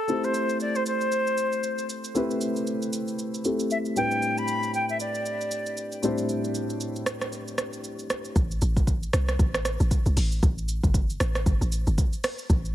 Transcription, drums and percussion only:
0.08 shaker
0.24 shaker
0.34 shaker
0.49 shaker
0.60 shaker
0.75 shaker
0.86 shaker
1.01 shaker
1.12 shaker
1.27 shaker
1.37 shaker
1.52 shaker
1.63 shaker
1.78 shaker
1.89 shaker
2.04 shaker
2.15 shaker
2.31 shaker
2.41 shaker
2.56 shaker
2.67 shaker
2.82 shaker
2.93 shaker
3.08 shaker
3.19 shaker
3.34 shaker
3.44 shaker
3.59 shaker
3.70 shaker
3.85 shaker
3.96 shaker
4.11 shaker
4.22 shaker
4.38 shaker
4.48 shaker
4.63 shaker
4.74 shaker
4.89 shaker
5.00 shaker
5.15 shaker
5.26 shaker
5.41 shaker
5.51 shaker
5.66 shaker
5.77 shaker
5.92 shaker
6.03 shaker
6.18 shaker
6.29 shaker
6.44 shaker
6.55 shaker
6.70 shaker
6.80 shaker
6.96 shaker
7.06 cross-stick, shaker
7.21 cross-stick, shaker
7.32 shaker
7.48 shaker
7.58 cross-stick, shaker
7.73 shaker
7.84 shaker
7.99 shaker
8.10 cross-stick, shaker
8.25 shaker
8.36 kick, shaker
8.51 shaker
8.61 shaker
8.77 kick, shaker
8.87 kick, shaker
9.03 shaker
9.13 cross-stick, shaker
9.29 cross-stick, shaker
9.39 kick, shaker
9.54 cross-stick, shaker
9.65 cross-stick, shaker
9.80 shaker
9.91 kick, shaker
10.06 shaker
10.17 open hi-hat, shaker
10.32 shaker
10.43 kick, shaker
10.58 shaker
10.68 shaker
10.84 kick, shaker
10.94 kick, shaker
11.10 shaker
11.20 cross-stick, shaker
11.35 cross-stick, shaker
11.46 kick, shaker
11.62 shaker
11.72 shaker
11.87 shaker
11.98 kick, shaker
12.13 shaker
12.24 cross-stick, open hi-hat, shaker
12.39 shaker
12.50 kick, shaker
12.65 shaker

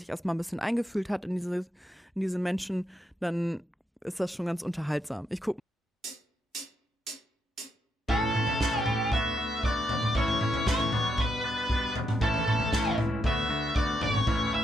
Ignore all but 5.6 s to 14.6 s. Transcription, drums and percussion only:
6.04 closed hi-hat
6.55 closed hi-hat
7.07 closed hi-hat
7.58 closed hi-hat
8.09 kick, floor tom
8.21 floor tom
8.35 mid tom
8.47 floor tom
8.60 kick, snare
8.73 floor tom
8.86 floor tom, mid tom
9.12 kick, floor tom
9.63 kick
9.89 floor tom
10.02 mid tom
10.15 kick, floor tom
10.28 floor tom
10.41 mid tom
10.54 floor tom
10.67 kick, snare
10.80 floor tom
10.92 floor tom, mid tom
11.18 kick, floor tom
11.70 kick
11.96 floor tom
12.08 mid tom
12.21 kick, floor tom
12.34 floor tom
12.48 mid tom
12.60 floor tom
12.73 kick, snare
12.85 floor tom
12.98 floor tom, mid tom
13.24 kick, floor tom
13.76 kick
14.01 floor tom
14.14 mid tom
14.27 kick, floor tom

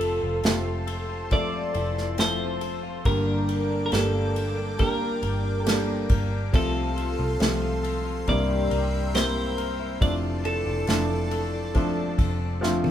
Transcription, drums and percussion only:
0.01 ride
0.44 snare, ride
0.87 ride
1.31 kick, ride
1.74 ride
1.98 snare
2.18 snare, ride
2.61 ride
3.05 kick, ride
3.49 ride
3.92 snare, ride
4.36 ride
4.79 kick, ride
5.23 ride
5.66 snare, ride
6.09 kick, ride
6.54 kick, ride
6.97 ride
7.40 snare, ride
7.84 ride
8.27 kick, ride
8.71 ride
9.15 snare, ride
9.58 ride
10.01 kick, ride
10.45 ride
10.87 snare, ride
11.31 ride
11.75 kick, ride
12.19 kick, ride
12.63 snare
12.84 high tom

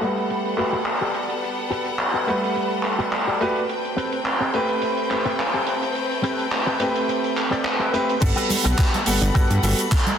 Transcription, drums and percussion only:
0.02 closed hi-hat, shaker
0.17 closed hi-hat, shaker
0.30 closed hi-hat, shaker
0.45 closed hi-hat
0.58 clap, closed hi-hat, shaker
0.73 closed hi-hat, shaker
0.86 clap, closed hi-hat, shaker
1.02 closed hi-hat
1.14 closed hi-hat, shaker
1.30 closed hi-hat, shaker
1.44 closed hi-hat, shaker
1.58 closed hi-hat
1.71 closed hi-hat, shaker
1.86 closed hi-hat, shaker
1.99 clap, closed hi-hat
2.15 closed hi-hat
2.28 closed hi-hat, shaker
2.42 closed hi-hat, shaker
2.56 closed hi-hat, shaker
2.71 closed hi-hat
2.83 clap, closed hi-hat, shaker
2.99 closed hi-hat, shaker
3.13 clap, closed hi-hat, shaker
3.28 closed hi-hat
3.41 closed hi-hat, shaker
3.56 closed hi-hat, shaker
3.69 closed hi-hat, shaker
3.85 closed hi-hat
3.98 closed hi-hat, shaker
4.12 closed hi-hat, shaker
4.25 clap, closed hi-hat, shaker
4.41 closed hi-hat
4.54 closed hi-hat, shaker
4.69 closed hi-hat, shaker
4.82 closed hi-hat, shaker
4.97 closed hi-hat
5.11 clap, closed hi-hat, shaker
5.25 closed hi-hat, shaker
5.39 clap, closed hi-hat, shaker
5.54 closed hi-hat
5.67 closed hi-hat, shaker
5.83 closed hi-hat, shaker
5.95 closed hi-hat, shaker
6.11 closed hi-hat, shaker
6.24 closed hi-hat, shaker
6.39 closed hi-hat, shaker
6.52 clap, closed hi-hat, shaker
6.67 closed hi-hat, shaker
6.80 closed hi-hat, shaker
6.96 closed hi-hat, shaker
7.09 closed hi-hat, shaker
7.24 closed hi-hat, shaker
7.37 clap, closed hi-hat, shaker
7.52 closed hi-hat, shaker
7.64 clap, closed hi-hat, shaker
7.80 closed hi-hat
7.94 closed hi-hat, shaker
8.09 closed hi-hat, shaker
8.22 kick, closed hi-hat, crash, cabasa, shaker
8.37 closed hi-hat, cabasa
8.50 open hi-hat, high conga, cabasa, shaker
8.65 closed hi-hat, cabasa, shaker
8.78 kick, clap, closed hi-hat, cabasa, shaker
8.94 closed hi-hat, muted conga
9.06 open hi-hat, cabasa, shaker
9.22 closed hi-hat, high conga, cabasa, shaker
9.35 kick, closed hi-hat, cabasa, shaker
9.51 closed hi-hat
9.63 open hi-hat, cabasa, shaker
9.79 closed hi-hat, cabasa, shaker
9.92 kick, clap, closed hi-hat, cabasa, shaker
10.07 closed hi-hat, high conga, cabasa

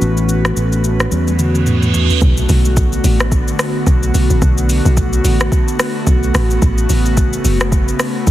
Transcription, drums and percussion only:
0.02 shaker
0.17 shaker
0.29 shaker
0.45 cross-stick, shaker
0.57 shaker
0.73 shaker
0.84 shaker
1.00 cross-stick, shaker
1.12 high tom, shaker
1.28 high tom, shaker
1.39 mid tom, shaker
1.55 mid tom, shaker
1.66 mid tom, shaker
1.83 mid tom, shaker
1.94 floor tom, shaker
2.10 floor tom, shaker
2.21 kick, shaker
2.37 shaker
2.49 open hi-hat, shaker
2.65 shaker
2.77 kick, shaker
2.93 shaker
3.04 open hi-hat, shaker
3.20 cross-stick, shaker
3.32 kick, shaker
3.48 shaker
3.59 cross-stick, open hi-hat, shaker
3.87 kick, shaker
4.03 shaker
4.14 open hi-hat, shaker
4.30 shaker
4.42 kick, shaker
4.58 shaker
4.69 open hi-hat, shaker
4.86 shaker
4.97 kick, shaker
5.13 shaker
5.25 open hi-hat, shaker
5.40 cross-stick, shaker
5.52 kick, shaker
5.68 shaker
5.79 cross-stick, open hi-hat, shaker
6.07 kick, shaker
6.23 shaker
6.35 cross-stick, open hi-hat, shaker
6.51 shaker
6.62 kick, shaker
6.78 shaker
6.90 open hi-hat, shaker
7.06 shaker
7.17 kick, shaker
7.33 shaker
7.45 open hi-hat, shaker
7.61 cross-stick, shaker
7.72 kick, shaker
7.88 shaker
8.00 cross-stick, open hi-hat, shaker
8.27 kick, shaker

